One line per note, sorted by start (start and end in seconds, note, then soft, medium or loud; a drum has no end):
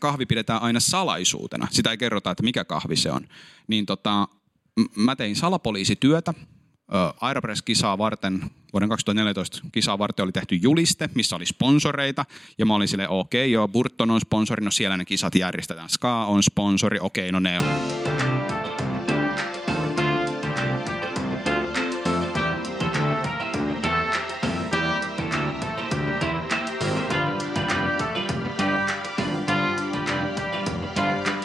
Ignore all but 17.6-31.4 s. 17.60 17.78 D2 loud
17.60 17.74 F3 medium
17.60 18.48 A3 medium
17.60 17.87 C4 medium
17.60 18.48 C4 medium
17.60 18.48 D4 medium
17.60 17.74 F4 loud
17.60 22.31 F4 medium
17.60 18.48 F4 medium
17.60 17.88 F4 medium
17.60 18.48 A4 medium
17.60 17.88 A4 medium
17.60 27.06 C5 medium
17.60 17.88 C5 loud
17.60 22.31 D5 medium
17.60 22.31 A5 medium
17.60 kick loud
17.60 closed hi-hat medium
17.60 crash loud
17.76 17.84 A3 medium
17.89 17.99 C4 medium
17.89 muted clean electric guitar stroke soft
17.89 closed hi-hat medium
18.05 18.14 D2 loud
18.05 18.18 G3 medium
18.05 18.16 C4 medium
18.05 18.14 D4 medium
18.05 18.16 F4 medium
18.05 18.18 G4 medium
18.05 18.16 A4 medium
18.05 18.15 C5 medium
18.05 kick medium
18.05 closed hi-hat medium
18.19 18.38 C2 loud
18.19 18.46 G3 medium
18.19 18.34 C4 medium
18.19 18.34 F4 medium
18.19 18.46 G4 medium
18.19 18.34 A4 medium
18.19 18.34 C5 loud
18.19 clap loud
18.19 closed hi-hat loud
18.35 muted clean electric guitar stroke medium
18.49 18.64 A3 medium
18.49 18.63 A4 medium
18.49 muted clean electric guitar stroke soft
18.49 kick loud
18.49 closed hi-hat medium
18.64 18.75 C4 medium
18.64 18.75 F4 medium
18.64 18.75 A4 medium
18.64 18.75 C5 medium
18.64 18.73 D5 medium
18.79 18.97 C2 loud
18.79 kick loud
18.79 closed hi-hat medium
18.94 19.03 A3 medium
18.94 muted clean electric guitar stroke soft
19.08 19.27 D2 medium
19.08 19.35 G3 medium
19.08 19.23 C4 medium
19.08 19.18 C4 medium
19.08 19.23 F4 loud
19.08 19.35 G4 medium
19.08 19.23 A4 medium
19.08 19.23 C5 medium
19.08 closed hi-hat medium
19.24 muted clean electric guitar stroke medium
19.38 19.48 F4 medium
19.38 muted clean electric guitar stroke medium
19.38 clap loud
19.38 closed hi-hat loud
19.54 muted clean electric guitar stroke medium
19.54 closed hi-hat medium
19.68 19.86 D#2 medium
19.68 19.90 A3 medium
19.68 19.82 C4 loud
19.68 19.90 C4 medium
19.68 19.90 D4 medium
19.68 19.83 F4 medium
19.68 19.90 F4 medium
19.68 19.90 A4 loud
19.68 19.83 A4 medium
19.68 19.77 C5 loud
19.68 19.82 C5 loud
19.68 kick loud
19.68 open hi-hat medium
19.83 19.92 D5 medium
19.83 muted clean electric guitar stroke medium
19.97 20.16 D2 loud
19.97 20.07 F3 loud
19.97 20.24 F3 medium
19.97 20.85 A3 medium
19.97 20.25 C4 medium
19.97 20.85 C4 medium
19.97 20.85 D4 medium
19.97 20.24 F4 loud
19.97 20.25 F4 medium
19.97 20.85 F4 medium
19.97 20.85 A4 medium
19.97 20.25 A4 medium
19.97 20.26 C5 medium
19.97 closed hi-hat medium
20.13 20.22 A3 medium
20.27 20.37 C4 medium
20.27 muted clean electric guitar stroke soft
20.27 closed hi-hat medium
20.43 20.52 D2 loud
20.43 20.70 G3 medium
20.43 20.54 C4 medium
20.43 20.52 D4 medium
20.43 20.54 F4 medium
20.43 20.69 G4 medium
20.43 20.53 A4 medium
20.43 20.53 C5 medium
20.43 kick medium
20.43 closed hi-hat medium
20.57 20.75 C2 medium
20.57 20.71 C4 medium
20.57 20.72 F4 medium
20.57 20.72 A4 loud
20.57 20.71 C5 loud
20.57 clap loud
20.57 closed hi-hat medium
20.73 muted clean electric guitar stroke soft
20.86 21.01 G3 medium
20.86 21.01 G4 medium
20.86 muted clean electric guitar stroke soft
20.86 kick medium
20.86 closed hi-hat medium
21.02 21.13 C4 medium
21.02 21.13 F4 medium
21.02 21.13 A4 medium
21.02 21.12 C5 medium
21.02 21.11 D5 medium
21.16 21.35 C2 loud
21.16 kick loud
21.16 closed hi-hat loud
21.32 21.41 A3 medium
21.32 muted clean electric guitar stroke soft
21.46 21.64 D2 medium
21.46 21.61 F3 medium
21.46 21.60 C4 medium
21.46 21.56 C4 medium
21.46 21.61 F4 medium
21.46 21.60 F4 medium
21.46 21.61 A4 medium
21.46 21.60 C5 medium
21.46 closed hi-hat medium
21.61 muted clean electric guitar stroke soft
21.75 21.90 C4 medium
21.75 21.85 F4 medium
21.75 21.91 F4 medium
21.75 21.91 A4 medium
21.75 21.90 C5 loud
21.75 clap loud
21.75 closed hi-hat loud
21.92 muted clean electric guitar stroke soft
21.92 closed hi-hat medium
22.05 22.24 F2 medium
22.05 22.28 A3 medium
22.05 22.20 A3 medium
22.05 22.28 C4 medium
22.05 22.28 D4 medium
22.05 22.28 F4 medium
22.05 22.20 A4 medium
22.05 22.28 A4 medium
22.05 22.15 C5 loud
22.05 muted clean electric guitar stroke soft
22.05 open hi-hat medium
22.21 22.32 C4 medium
22.21 22.32 F4 medium
22.21 22.32 A4 medium
22.21 22.31 C5 medium
22.21 22.30 D5 medium
22.35 22.54 E2 loud
22.35 23.23 G3 medium
22.35 22.45 G3 medium
22.35 22.50 G3 medium
22.35 22.63 A#3 medium
22.35 23.23 A#3 medium
22.35 23.23 C4 medium
22.35 22.63 E4 medium
22.35 23.23 E4 medium
22.35 22.49 G4 loud
22.35 31.45 G4 medium
22.35 23.23 G4 medium
22.35 22.63 G4 loud
22.35 22.63 C5 loud
22.35 27.07 E5 medium
22.35 27.07 A#5 loud
22.35 kick loud
22.35 closed hi-hat medium
22.51 22.59 A#3 medium
22.65 22.74 C4 medium
22.65 muted clean electric guitar stroke soft
22.65 closed hi-hat medium
22.80 22.89 E2 loud
22.80 22.93 A3 medium
22.80 22.91 A#3 medium
22.80 22.89 E4 medium
22.80 22.91 E4 medium
22.80 22.91 G4 medium
22.80 22.93 A4 medium
22.80 22.91 C5 medium
22.80 kick medium
22.80 closed hi-hat medium
22.94 23.13 D2 loud
22.94 23.22 A3 medium
22.94 23.09 A#3 medium
22.94 23.09 E4 medium
22.94 23.10 G4 medium
22.94 23.21 A4 medium
22.94 23.09 C5 medium
22.94 clap loud
22.94 closed hi-hat loud
23.10 muted clean electric guitar stroke medium
23.24 23.39 A#3 medium
23.24 23.38 A#4 medium
23.24 muted clean electric guitar stroke soft
23.24 kick loud
23.24 closed hi-hat medium
23.40 23.51 A#3 medium
23.40 23.51 E4 medium
23.40 23.50 G4 medium
23.40 23.50 C5 medium
23.40 23.49 E5 medium
23.54 23.72 D2 loud
23.54 kick loud
23.54 closed hi-hat loud
23.70 23.78 A#3 medium
23.70 muted clean electric guitar stroke soft
23.83 24.02 E2 loud
23.83 24.10 A3 medium
23.83 23.98 A#3 medium
23.83 23.93 C4 medium
23.83 23.98 E4 medium
23.83 23.99 G4 medium
23.83 24.10 A4 medium
23.83 23.98 C5 medium
23.83 closed hi-hat medium
23.99 muted clean electric guitar stroke soft
24.13 24.23 G4 medium
24.13 muted clean electric guitar stroke medium
24.13 clap loud
24.13 closed hi-hat loud
24.29 muted clean electric guitar stroke soft
24.29 closed hi-hat medium
24.43 24.61 F2 loud
24.43 24.65 G3 medium
24.43 24.57 A#3 loud
24.43 24.66 A#3 medium
24.43 24.66 C4 medium
24.43 24.58 E4 medium
24.43 24.66 E4 medium
24.43 24.58 G4 medium
24.43 24.66 A4 loud
24.43 24.53 C5 medium
24.43 24.57 C5 loud
24.43 kick loud
24.43 open hi-hat medium
24.58 24.67 E5 medium
24.58 muted clean electric guitar stroke medium
24.72 24.91 E2 loud
24.72 24.82 G3 loud
24.72 25.61 G3 medium
24.72 25.00 G3 medium
24.72 25.00 A#3 medium
24.72 25.61 A#3 medium
24.72 25.61 C4 medium
24.72 25.00 E4 medium
24.72 25.61 E4 medium
24.72 24.99 G4 loud
24.72 25.61 G4 medium
24.72 25.01 G4 medium
24.72 25.01 C5 medium
24.72 closed hi-hat loud
24.89 24.97 A#3 medium
25.02 25.12 C4 medium
25.02 muted clean electric guitar stroke soft
25.02 closed hi-hat medium
25.18 25.27 E2 loud
25.18 25.45 A3 medium
25.18 25.29 A#3 medium
25.18 25.27 E4 medium
25.18 25.29 E4 medium
25.18 25.29 G4 medium
25.18 25.45 A4 medium
25.18 25.28 C5 medium
25.18 kick medium
25.18 closed hi-hat medium
25.32 25.51 D2 loud
25.32 25.47 A#3 medium
25.32 25.47 E4 medium
25.32 25.47 G4 medium
25.32 25.47 C5 medium
25.32 clap loud
25.32 closed hi-hat loud
25.48 muted clean electric guitar stroke soft
25.62 25.76 A3 medium
25.62 25.76 A4 medium
25.62 muted clean electric guitar stroke soft
25.62 kick medium
25.62 closed hi-hat medium
25.78 25.89 A#3 medium
25.78 25.88 E4 medium
25.78 25.88 G4 medium
25.78 25.88 C5 medium
25.78 25.86 E5 medium
25.91 26.10 D2 medium
25.91 26.18 G3 medium
25.91 26.18 G4 medium
25.91 kick loud
25.91 closed hi-hat loud
26.07 26.16 A#3 medium
26.07 muted clean electric guitar stroke soft
26.21 26.40 E2 loud
26.21 26.36 E3 medium
26.21 26.36 A#3 medium
26.21 26.31 C4 medium
26.21 26.35 E4 medium
26.21 26.36 E4 medium
26.21 26.36 G4 loud
26.21 26.36 C5 loud
26.21 kick medium
26.21 closed hi-hat medium
26.37 muted clean electric guitar stroke soft
26.51 26.66 A#3 medium
26.51 26.66 E4 medium
26.51 26.61 G4 medium
26.51 26.66 G4 medium
26.51 26.65 C5 medium
26.51 clap loud
26.51 closed hi-hat loud
26.67 muted clean electric guitar stroke soft
26.67 closed hi-hat medium
26.80 26.99 G#1 loud
26.80 27.03 G3 medium
26.80 27.03 A#3 medium
26.80 27.03 C4 medium
26.80 27.03 E4 medium
26.80 27.03 A#4 loud
26.80 26.90 C5 medium
26.80 muted clean electric guitar stroke soft
26.80 open hi-hat medium
26.96 27.07 A#3 medium
26.96 27.07 E4 medium
26.96 27.07 G4 medium
26.96 27.07 C5 medium
26.96 27.05 E5 medium
27.10 27.29 G1 loud
27.10 27.25 F3 medium
27.10 27.38 G3 medium
27.10 27.98 G3 medium
27.10 27.20 G3 loud
27.10 27.98 B3 medium
27.10 27.98 D4 medium
27.10 27.38 D4 medium
27.10 27.24 F4 loud
27.10 27.98 F4 medium
27.10 27.38 F4 loud
27.10 27.98 G4 medium
27.10 27.39 B4 loud
27.10 31.45 D5 medium
27.10 31.45 F5 medium
27.10 31.45 B5 medium
27.10 kick loud
27.10 closed hi-hat medium
27.26 27.35 B3 medium
27.40 27.50 D4 medium
27.40 muted clean electric guitar stroke soft
27.40 closed hi-hat medium
27.56 27.65 G1 loud
27.56 27.69 G3 medium
27.56 27.67 G3 medium
27.56 27.67 D4 medium
27.56 27.64 F4 medium
27.56 27.66 F4 medium
27.56 27.68 G4 medium
27.56 27.66 B4 medium
27.56 kick medium
27.56 closed hi-hat medium
27.69 27.88 F1 loud
27.69 27.84 G3 medium
27.69 27.96 G3 medium
27.69 27.85 D4 medium
27.69 27.85 F4 medium
27.69 27.96 G4 medium
27.69 27.84 B4 medium
27.69 clap loud
27.69 closed hi-hat loud
27.86 muted clean electric guitar stroke medium
27.99 28.14 A3 medium
27.99 28.13 A4 medium
27.99 muted clean electric guitar stroke soft
27.99 kick medium
27.99 closed hi-hat medium
28.15 28.26 G3 medium
28.15 28.26 D4 medium
28.15 28.26 F4 medium
28.15 28.25 B4 medium
28.15 28.24 F5 medium
28.29 28.48 F1 loud
28.29 kick loud
28.29 closed hi-hat medium
28.45 28.54 B3 medium
28.45 muted clean electric guitar stroke soft
28.59 28.77 G1 loud
28.59 28.73 G3 medium
28.59 28.86 G3 medium
28.59 28.69 D4 medium
28.59 28.74 D4 medium
28.59 28.74 F4 loud
28.59 28.85 G4 medium
28.59 28.73 B4 loud
28.59 closed hi-hat medium
28.75 muted clean electric guitar stroke soft
28.88 28.98 G4 medium
28.88 muted clean electric guitar stroke soft
28.88 clap loud
28.88 closed hi-hat loud
29.04 muted clean electric guitar stroke medium
29.04 closed hi-hat medium
29.18 29.37 G#1 loud
29.18 29.33 G3 medium
29.18 29.41 G3 medium
29.18 29.41 B3 medium
29.18 29.33 D4 loud
29.18 29.41 D4 medium
29.18 29.41 F4 medium
29.18 29.33 F4 loud
29.18 29.41 G4 loud
29.18 29.33 B4 loud
29.18 29.28 D5 medium
29.18 kick loud
29.18 open hi-hat medium
29.34 29.42 F5 medium
29.34 muted clean electric guitar stroke soft
29.48 29.66 G1 loud
29.48 29.75 F3 medium
29.48 29.75 G3 medium
29.48 30.36 G3 medium
29.48 29.57 G3 loud
29.48 30.36 B3 medium
29.48 30.36 D4 medium
29.48 29.76 D4 medium
29.48 29.74 F4 loud
29.48 30.36 F4 medium
29.48 29.76 F4 loud
29.48 30.36 G4 medium
29.48 29.76 B4 loud
29.48 closed hi-hat medium
29.64 29.72 B3 medium
29.78 29.87 D4 medium
29.78 muted clean electric guitar stroke soft
29.78 closed hi-hat medium
29.93 30.02 G1 loud
29.93 30.20 G3 medium
29.93 30.04 G3 medium
29.93 30.04 D4 medium
29.93 30.02 F4 medium
29.93 30.04 F4 medium
29.93 30.20 G4 medium
29.93 30.04 B4 medium
29.93 kick medium
29.93 closed hi-hat soft
30.07 30.26 F1 loud
30.07 30.22 G3 medium
30.07 30.22 D4 medium
30.07 30.22 F4 medium
30.07 30.22 B4 medium
30.07 clap loud
30.07 closed hi-hat loud
30.23 muted clean electric guitar stroke soft
30.37 30.51 G3 medium
30.37 30.51 G4 medium
30.37 muted clean electric guitar stroke soft
30.37 kick medium
30.37 closed hi-hat medium
30.52 30.64 G3 medium
30.52 30.63 D4 medium
30.52 30.63 F4 medium
30.52 30.63 B4 medium
30.52 30.61 F5 medium
30.66 30.85 F1 medium
30.66 kick loud
30.66 closed hi-hat loud
30.82 30.91 B3 medium
30.82 muted clean electric guitar stroke soft
30.96 31.15 G1 medium
30.96 31.11 F3 medium
30.96 31.11 G3 medium
30.96 31.06 D4 medium
30.96 31.11 D4 medium
30.96 31.10 F4 medium
30.96 31.11 F4 medium
30.96 31.11 B4 medium
30.96 closed hi-hat medium
31.12 muted clean electric guitar stroke medium
31.26 31.41 G3 medium
31.26 31.41 D4 medium
31.26 31.41 F4 medium
31.26 31.36 G4 medium
31.26 31.40 B4 loud
31.26 clap loud
31.26 closed hi-hat loud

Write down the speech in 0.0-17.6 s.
kahvi pidetään aina salaisuutena. Sitä ei kerrota, että mikä kahvi se on. Niin tota, mä tein salapoliisityötä, Aeropress-kisaa varten, vuoden 2014 kisaa varten oli tehty juliste, missä oli sponsoreita. Ja mä olin silleen, okei, okay, joo, Burton on sponsori, no siellä ne kisat järjestetään. Ska on sponsori, okei, okay, no ne